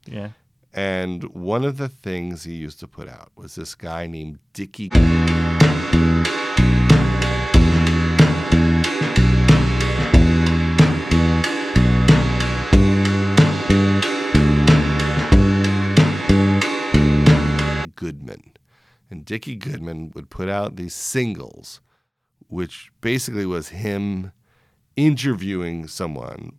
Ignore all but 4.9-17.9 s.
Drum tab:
RD |x-x-x-x-x-x-x-x-|x-x-x-x-x-x-x-x-|x-x-x-x-x-x-x-x-|x-x-x-x-x-x-x-x-|
SD |----o-------o---|-o--o----o--o--o|----o-------o---|----o-------o--o|
BD |o---------------|o---------------|o---------------|o---------------|

RD |x-x-x-x-x-x-x-x-|
SD |----o-------o---|
BD |o---------------|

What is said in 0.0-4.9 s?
Yeah. And one of the things he used to put out was this guy named Dickie